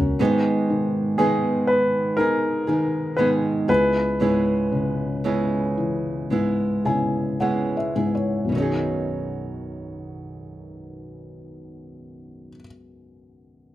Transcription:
Already playing: C#2 F#3 C#4 F#4 A#4
0.19 G#2 D#3 G#3 B3 D#4 G#4
0.70 D#3
1.18 G#2 D#3 G#3 B3 D#4 G#4
1.67 B4
2.17 G#3 B3 D#4 G#4 A#4
2.67 D#3 G#3 B3 D#4 G#4
3.17 G#2 D#3 G#3 B3 D#4 G#4 B4
3.68 C#2 B3 E4 G#4 B4
4.20 G#2 C#3 G#3 B3 E4 G#4
4.72 C#3
5.24 C#3 G#3 B3 E4 G#4
5.78 E3
6.30 G#2 G#3 B3 E4 G#4
6.85 C#3 B3 E4 G#4 G#5
7.40 C#3 G#3 B3 E4 G#4 F#5
7.77 E5
7.95 G#2 B3 E4 G#4
8.15 C#5
8.45 B1 F#2
8.49 B2 D#3
8.54 F#3 B3 C#4
8.60 D#4 G#4

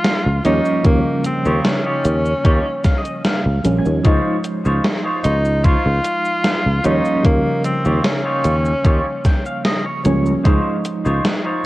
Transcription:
Already playing: F3 G#3 D#4 F4
0.04 snare, closed hi-hat, cabasa
0.26 C#2
0.44 D#2 F3 G3 A#3 C#4 D#4 F4 G4 C#5, closed hi-hat, cabasa
0.65 cabasa
0.83 D#2 C#3 F3 G3 A#3, kick, closed hi-hat, cabasa
1.25 C4, closed hi-hat, cabasa
1.45 D#2 D#4 F4 G4 C#5, cabasa
1.65 C#4, snare, closed hi-hat, cabasa
1.85 D#4 F4 G4 C#5
2.05 D#2, closed hi-hat, cabasa
2.25 cabasa
2.44 D#2 D#4 F4 G4 C#5, kick, closed hi-hat, cabasa
2.84 F5, muted clean electric guitar stroke, kick, snare, closed hi-hat, cabasa
2.98 D#5
3.05 closed hi-hat, cabasa
3.25 F5, snare, closed hi-hat, cabasa
3.46 C#2
3.64 A#1 F3 G3 A#3 C#4, closed hi-hat, cabasa
3.78 G#5
3.85 D#2, cabasa
4.03 C#2 F3 G#3 D#4 F4 C5 C#5, kick, closed hi-hat, cabasa
4.44 closed hi-hat, cabasa
4.65 C#2 D#4 F4 C5 C#5, cabasa
4.85 snare, closed hi-hat, cabasa
5.05 D#4 F4 C5 C#5
5.24 C#2 D#4, closed hi-hat, cabasa
5.45 cabasa
5.64 D#4 F4 C5 C#5, kick, closed hi-hat, cabasa
5.86 C#2
6.04 muted clean electric guitar stroke, closed hi-hat, cabasa
6.25 cabasa
6.44 snare, closed hi-hat, cabasa
6.66 C#2
6.84 D#2 F3 G3 A#3 C#4 D#4 F4 G4 C#5, closed hi-hat, cabasa
7.05 cabasa
7.23 D#2 C#3 F3 G3 A#3, kick, closed hi-hat, cabasa
7.64 C4, closed hi-hat, cabasa
7.85 D#2 D#4 F4 G4 C#5, cabasa
8.04 C#4, snare, closed hi-hat, cabasa
8.25 D#4 F4 G4 C#5
8.44 D#2, closed hi-hat, cabasa
8.65 cabasa
8.84 D#2 D#4 F4 G4 C#5, kick, closed hi-hat, cabasa
9.25 G5, muted clean electric guitar stroke, kick, snare, closed hi-hat, cabasa
9.46 F5, cabasa
9.65 D#5, snare, closed hi-hat, cabasa
9.86 C#5
10.04 C#2 F3 G3 A#3 C#4 C#5, closed hi-hat, cabasa
10.26 cabasa
10.44 C#2 F3 G#3 D#4 F4 C5 C#5, kick, closed hi-hat, cabasa
10.85 closed hi-hat, cabasa
11.05 C#2 D#4 F4 C5 C#5, cabasa
11.25 snare, closed hi-hat, cabasa
11.45 D#4 F4 C5 C#5

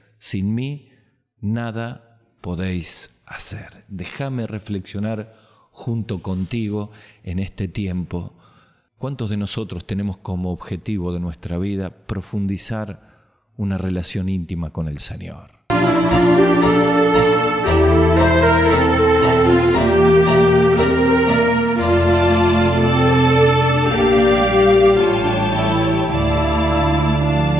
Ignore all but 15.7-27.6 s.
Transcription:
Already playing: A#2 F3 A#3 D4 F4 A#4 D5 F5
15.85 A#3 E4
16.11 A#1 F4 D5 F5 A#5
16.36 G4 A#4
16.62 A#1 A4 D5 F5 A#5
16.88 A#4
17.14 A#1 F4 D5 F5 A#5
17.40 A#3
17.65 E1 E2 E4 G4 D5 E5 A#5
17.91 A#3 A4
18.17 E1 C5 D5 E5 A#5
18.43 A#4
18.69 E1 C4 A4 D5 E5 A#5
18.94 A#4
19.21 E1 E4 D5 E5 A#5
19.47 A#3 F4
19.74 E1 E3 A#3 G4 D5 E5 A#5
19.99 A#3
20.26 E1 D5 E5 A#5
20.51 A#4
20.77 E1 C4 A#4 D5 E5 A#5
21.02 A#4
21.27 E1 A#3 E4 D5 E5 A#5
21.52 A#3
21.78 F1 F2 A3 F4 D5 A5
22.04 A3
22.30 D5
22.57 A4
22.82 C4 A4 D5 A5
23.09 A4
23.36 D4
23.63 A3
23.89 A#1 A#2 A#3 G4 D5 F5
24.16 A#3
24.43 G3 D5
24.70 A#4
24.97 A1 A2 F4 C#5 G5 A5
25.25 G3 D4
25.52 E4 A4
25.82 G4
26.09 D2 D3 A3 E4 D5 F5 A5
26.40 D4
26.68 F4
26.96 D5
27.24 F3 D4 D5 F5 A5
27.52 D5

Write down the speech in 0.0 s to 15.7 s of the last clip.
sin mí nada podéis hacer. Déjame reflexionar junto contigo en este tiempo. ¿Cuántos de nosotros tenemos como objetivo de nuestra vida profundizar una relación íntima con el Señor.